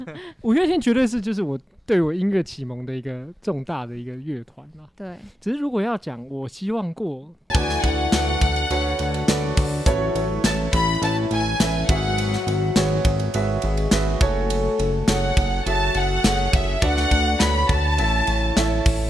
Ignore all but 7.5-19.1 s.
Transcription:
<<
  \new Staff \with { instrumentName = "Violin section" } { \time 4/4 \key a \major \tempo 4 = 104 gis''8 fis''2. r8 | r4 a''8 b''8 a''8 gis''4 fis''8~ | fis''8 r2. r8 | r4 fis''4 a''8 fis''4 e''8 |
fis''4 b''8 a''2 r8 | }
  \new Staff \with { instrumentName = "Grand piano" } { \time 4/4 \key a \major <fis' a' b' d''>4 <fis' a' b' d''>4 <fis' a' b' cis''>4 <fis' a' b' d''>4 | <e' a' b' cis''>4 <e' a' b' cis''>4 <e' a' b' cis''>4 <e' a' b' e''>8 <fis' gis' b' e''>8~ | <fis' gis' b' e''>8 r8 <fis' gis' b' cis''>4 <fis' gis' b' e''>4 <fis' gis' b' e''>8 <fis' a' cis'' gis''>8~ | <fis' a' cis'' gis''>8 r8 <fis' gis' a' cis''>4 <fis' gis' a' e''>4 <fis' gis' a' cis''>4 |
<fis' a' b' d''>4 <fis' a' b' cis''>4 <e' a' cis'' e''>4 <e' a' cis'' e''>4 | }
  \new Staff \with { instrumentName = "Grand piano" } { \clef bass \time 4/4 \key a \major d4. r2 r8 | a,4. r2 gis,8~ | gis,4 r2. | r1 |
d4. r8 a,4. r8 | }
  \new Staff \with { instrumentName = "French horn section" } { \time 4/4 \key a \major <e e'>2 r8 <d d'>4 r8 | <fis fis'>4 r8 <e e'>4. r8 <fis fis'>8~ | <fis fis'>2 r8 <gis gis'>8 r8 <a a'>8~ | <a a'>4. r8 <fis fis'>4. r8 |
<d d'>4. r8 <cis cis'>4. r8 | }
  \new Staff \with { instrumentName = "Analog synth bass" } { \clef bass \time 4/4 \key a \major d,8 d,8 d,8 d,8 d,8 d,8 d,8 d,8 | a,,8 a,,8 a,,8 a,,8 a,,8 a,,8 a,,8 gis,,8~ | gis,,8 gis,,8 gis,,8 gis,,8 gis,,8 gis,,8 gis,,8 fis,,8~ | fis,,8 fis,,8 fis,,8 fis,,8 fis,,8 fis,,8 fis,,8 fis,,8 |
d,8 d,8 d,8 d,8 a,,8 a,,8 a,,8 a,,8 | }
  \new DrumStaff \with { instrumentName = "Drums" } \drummode { \time 4/4 <bd cymr>16 sn16 <bd cymr>8 <cymr sn>8 <bd cymr>16 cymr16 cymr8 cymr16 cymr16 <cymr sn>8 <hho bd cymr>8 | <hhp bd cymr>8 cymr8 <cymr sn>8 <bd cymr>8 cymr8 cymr8 <cymr sn>8 <bd cymr>8 | cymr16 sn16 cymr8 <cymr sn>8 <bd cymr>16 cymr16 cymr8 cymr16 cymr16 <cymr sn>8 <bd cymr>8 | cymr8 cymr8 <cymr sn>8 <bd cymr>8 cymr8 cymr8 <cymr sn>8 <bd cymr>8 |
<bd cymr>16 sn16 <bd cymr>8 <cymr sn>8 <bd cymr>8 cymr8 cymr8 <cymr sn>8 <hho bd cymr>8 | }
>>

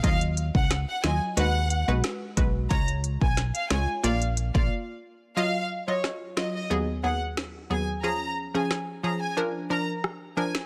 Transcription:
<<
  \new Staff \with { instrumentName = "Violin section" } { \time 4/4 \key ees \minor \tempo 4 = 90 f''16 r8 ges''16 r16 ges''16 aes''16 r16 ges''8. r4 r16 | bes''16 r8 aes''16 r16 f''16 aes''16 r16 f''16 r8 f''16 r4 | f''8 r16 des''16 r8 ees''16 ees''16 r8 ges''16 r8. aes''16 r16 | bes''8 r16 aes''16 r8 bes''16 aes''16 r8 bes''16 r8. aes''16 r16 | }
  \new Staff \with { instrumentName = "Synth pluck" } { \time 4/4 \key ees \minor <ges f' ees''>4 r8 <ges f' ees''>16 r16 <aes ges' ces''>16 r8 <aes ges' ces''>8. <aes ges' ces''>8 | <aes f' des''>4 r8 <aes f' des''>16 r16 <bes f' d''>16 r8 <bes f' d''>16 r4 | <ges f' ees''>16 r8 <ges f' ees''>16 r8 <ges f' ees''>16 r16 <ees, ges ces' aes'>8 <ees, ges ces' aes'>16 r8. <ees, ges ces' aes'>16 r16 | <f des' aes'>16 r8 <f des' aes'>16 r8 <f des' aes'>16 r16 <f d' bes'>8 <f d' bes'>16 r8. <f d' bes'>16 r16 | }
  \new Staff \with { instrumentName = "Analog synth bass" } { \clef bass \time 4/4 \key ees \minor ees,8. des,8 r16 ees,16 r16 ees,8. ces,16 r8 ces,8 | des,8. ces,8 r16 des,16 r16 bes,,8. bes,,16 r4 | r1 | r1 | }
  \new DrumStaff \with { instrumentName = "Drums" } \drummode { \time 4/4 <hh bd>16 hh16 hh16 bd16 <hh ss sn>8 <hh sn>8 hh8 hh8 <hh ss sn>8 <hh bd>8 | <hh bd>16 hh16 hh16 bd16 <hh sn>16 hh16 <hh sn>8 hh16 hh16 hh16 bd16 r4 | r4 <ss sn>8 sn8 r4 <ss sn>4 | r4 <ss sn>4 r4 ss8. sn16 | }
>>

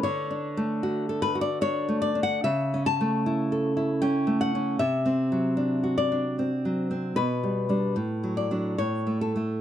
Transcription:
\new Staff \with { instrumentName = "Nylon-string guitar" } { \time 3/4 \key d \major \tempo 4 = 76 << { cis''4. b'16 d''16 cis''8 d''16 fis''16 | e''8 a''4. g''8 fis''8 | e''4. d''8 r4 | b'4. d''8 cis''8 a'8 | } \\ { \tuplet 3/2 { d8 d'8 a8 fis'8 a'8 fis'8 d'8 a8 d'8 } | \tuplet 3/2 { cis8 cis'8 a8 e'8 a'8 e'8 cis'8 a8 cis'8 } | \tuplet 3/2 { c8 c'8 fis8 d'8 fis'8 d'8 c'8 fis8 c'8 } | \tuplet 3/2 { b,8 g8 <g d'>8 a,8 fis8 <fis d'>8 a,8 a8 <a e'>8 } | } >> }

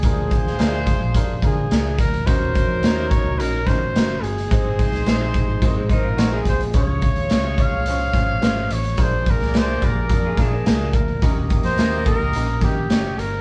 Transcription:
<<
  \new Staff \with { instrumentName = "Trumpet" } { \time 4/4 \key bes \minor \tempo 4 = 107 aes'2 r8 aes'4 bes'8 | c''4. des''8 bes'8 c''4 aes'8~ | aes'2 r8 bes'4 c''8 | des''4. f''2 des''8 |
c''8 bes'8 c''8 bes'4 aes'4 bes'8~ | bes'16 r8 c''8. bes'4 g'4 bes'8 | }
  \new Staff \with { instrumentName = "Grand piano" } { \time 4/4 \key bes \minor <d' f' aes' bes'>8 r8 <d' f' aes' bes'>8 r8 <d' f' aes' bes'>8 <d' f' aes' bes'>8 <d' f' aes' bes'>8 r8 | <des' ees' ges' bes'>8 r8 <des' ees' ges' bes'>8 r8 <des' ees' ges' bes'>8 <des' ees' ges' bes'>8 <des' ees' ges' bes'>8 r8 | <c' ees' aes' c''>8 r8 <c' ees' aes' c''>8 r8 <c' ees' aes' c''>8 <c' ees' aes' c''>8 <c' ees' aes' c''>8 r8 | <des' f' aes' des''>8 r8 <des' f' aes' des''>8 r8 <des' f' aes' c''>8 <des' f' aes' c''>8 <des' f' aes' c''>8 r8 |
<d' f' aes' bes'>8 r8 <d' f' aes' bes'>8 r8 <d' f' aes' bes'>8 <d' f' aes' bes'>8 <d' f' aes' bes'>8 r8 | <des' ees' g' bes'>8 r8 <des' ees' g' bes'>8 r8 <des' ees' g' bes'>8 <des' ees' g' bes'>8 <des' ees' g' des''>8 r8 | }
  \new Staff \with { instrumentName = "Horn section" } { \time 4/4 \key bes \minor <aes f' c''>2.~ <aes f' c''>8 r8 | <ges ees' bes'>2.~ <ges ees' bes'>8 r8 | <aes ees' c''>2.~ <aes ees' c''>8 r8 | <aes f' des''>2.~ <aes f' des''>8 r8 |
<bes aes' d''>2.~ <bes aes' d''>8 r8 | <bes g' ees''>2.~ <bes g' ees''>8 r8 | }
  \new Staff \with { instrumentName = "Clean electric guitar" } { \time 4/4 \key bes \minor r1 | r1 | r2 <ges bes>16 <aes c'>16 <c' ees'>16 f'16 <ees' ges'>16 <f' aes'>8. | r1 |
r2 r16 <f' aes'>16 <d' f'>16 <bes d'>4~ <bes d'>16 | r1 | }
  \new Staff \with { instrumentName = "Fingered electric bass" } { \clef bass \time 4/4 \key bes \minor d,8. ees,16 d,8. bes,,16 f,,8 d8 des,8 d,8 | r8. f,16 ees,8. des,16 bes,,8 ees8 ges,,8 g,,8 | aes,,8. c,16 bes,,8. aes,,16 aes,8 aes,,8 bes,,8 c,16 r16 | des,8. ees,16 des,8. c,8. aes,,8 aes,,8 a,,8 |
bes,,8. c,8. bes,,8 f,8 bes,8 des,8 d,8 | ees,8. f,16 ees,8. des,16 bes,,8 ees8 ges,,8 g,,8 | }
  \new DrumStaff \with { instrumentName = "Drums" } \drummode { \time 4/4 <hh bd>8 <hh bd>16 sn16 <hh sn>8 <hh bd>8 <hh bd>8 <hh bd>8 <hh sn>8 <hh bd>16 hh16 | <hh bd>8 <hh bd>8 <hh sn>8 <hh bd>8 hh8 <hh bd sn>8 <hh sn>8 hh16 hh16 | <hh bd>8 <hh bd>16 <hh sn>16 <hh sn>8 <hh bd>8 <hh bd>8 <hh bd>8 <hh sn>8 <hh bd>16 hh16 | <hh bd>8 <hh bd>16 hh16 <hh sn>8 <hh bd>8 hh8 <hh bd sn>8 <hh sn>8 hh16 hh16 |
<hh bd>8 <hh bd>16 <hh sn>16 <hh sn>8 <hh bd>8 <hh bd>8 <hh bd sn>8 <hh sn>8 <hh bd>16 hh16 | <hh bd>8 <hh bd>16 <hh sn>16 <hh sn>8 <hh bd>8 hh8 <hh bd sn>8 <hh sn>8 hh8 | }
>>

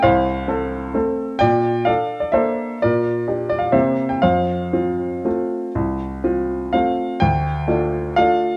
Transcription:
\new Staff \with { instrumentName = "Grand piano" } { \time 3/4 \key f \major \tempo 4 = 126 << { <c'' f''>2 r4 | <d'' g''>4 <d'' f''>8. d''16 <c'' e''>4 | <bes' d''>4. d''16 f''16 <c'' e''>8. g''16 | <c'' f''>2.~ |
<c'' f''>2 f''4 | \key d \minor g''2 f''4 | } \\ { c,4 <c' a'>4 <a c' a'>4 | bes,4 <d' a'>4 <bes d' a'>4 | bes,4 <d' g'>4 <c bes c' g'>4 | f,4 <c' f'>4 <a c' f'>4 |
c,4 <c' f'>4 <a c' f'>4 | d,4 <a d' f'>4 <a d' f'>4 | } >> }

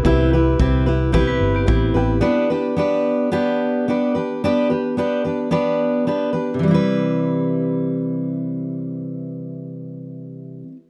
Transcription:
<<
  \new Staff \with { instrumentName = "Felt piano" } { \time 4/4 \key c \major \tempo 4 = 110 <b g' b' e''>2.~ <b g' b' e''>8 <c' g' b' g''>8 | r1 | r1 | r1 |
r1 | }
  \new Staff \with { instrumentName = "Steel-string acoustic guitar" } { \time 4/4 \key c \major <c' e' g' b'>8 <e' g' b'>8 <c' e' g' b'>8 <e' g' b'>8 <c' e' g' b'>4 <c' e' g' b'>8 <e' g' b'>8 | <b d' g' b'>8 <d' g' b'>8 <b d' g' b'>4 <b d' g' b'>4 <b d' g' b'>8 <d' g' b'>8 | <b d' g' b'>8 <d' g' b'>8 <b d' g' b'>8 <d' g' b'>8 <b d' g' b'>4 <b d' g' b'>8 <d' g' b'>8 | <c e g c' e' b'>1~ |
<c e g c' e' b'>1 | }
  \new Staff \with { instrumentName = "Vibraphone" } { \time 4/4 \key c \major r2 <b g'>16 b'8 <b g'>4~ <b g'>16 | r1 | r1 | r1 |
r1 | }
  \new Staff \with { instrumentName = "Fingered electric bass" } { \clef bass \time 4/4 \key c \major r4 c,4. g,,8 a,,8 a,,8 | r1 | r1 | r1 |
r1 | }
  \new DrumStaff \with { instrumentName = "Drums" } \drummode { \time 4/4 bd4 bd4 bd4 bd4 | r4 r4 r4 r4 | r4 r4 r4 r4 | r4 r4 r4 r4 |
r4 r4 r4 r4 | }
>>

